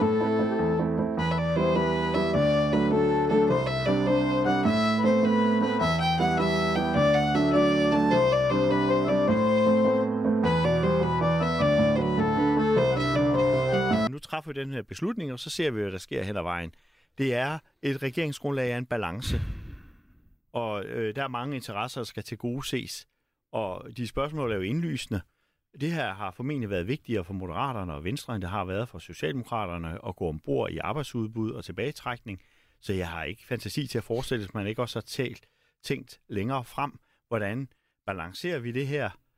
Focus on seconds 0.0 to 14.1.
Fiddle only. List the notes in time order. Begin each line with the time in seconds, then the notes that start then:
0.02 A4
1.19 B4
1.31 E5
1.38 D5
1.52 C5 D5
1.76 B4
2.14 E5
2.35 D5
2.73 B4
2.85 B4
2.91 A4
3.29 A4
3.49 C5
3.67 E5
3.86 D5
4.07 C5
4.46 F#5
4.65 E5
5.05 C5
5.25 B4
5.62 B4
5.80 E5
6.00 G5
6.19 F#5
6.39 E5
6.76 G5
6.95 D5
7.14 F#5
7.35 E5
7.53 D5
7.92 A5
8.11 C5
8.33 D5
8.51 C5
8.71 B4
8.90 C5
9.08 D5
9.29 C5
10.44 B4
10.64 D5
10.84 C5
11.03 B4
11.22 D5
11.43 E5
11.62 D5
11.96 C5
12.02 B4
12.20 A4
12.58 A4
12.78 C5
12.98 E5
13.16 D5
13.37 C5
13.74 F#5
13.93 E5